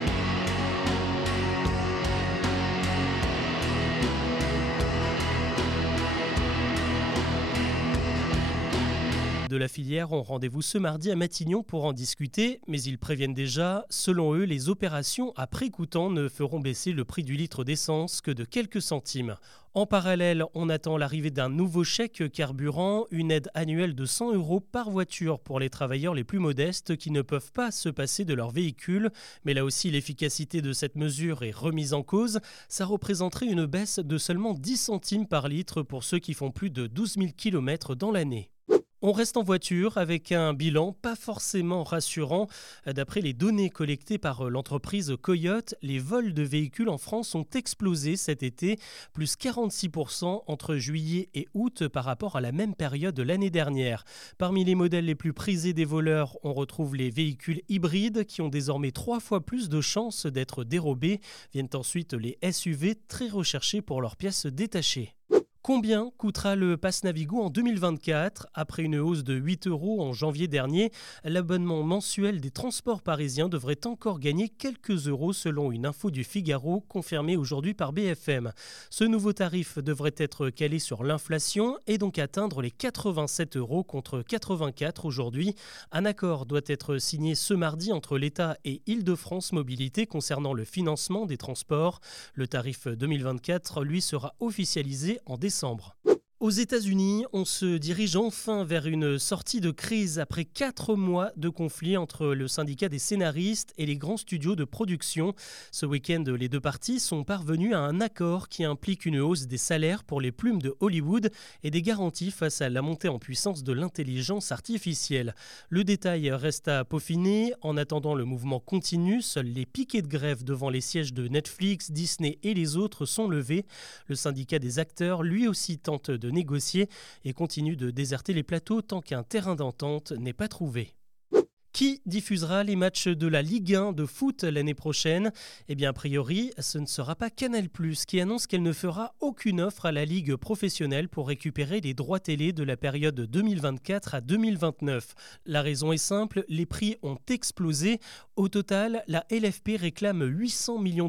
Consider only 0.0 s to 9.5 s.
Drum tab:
RD |x-x-x-x-x-x-x-x-|x-x-x-x-x-x-x-x-|x-x-x-x-x-x-x-x-|
SD |----o-------o---|----o----o--o---|----o----o--o---|
BD |o-------o-o-----|o-------o-------|o-------o-o-----|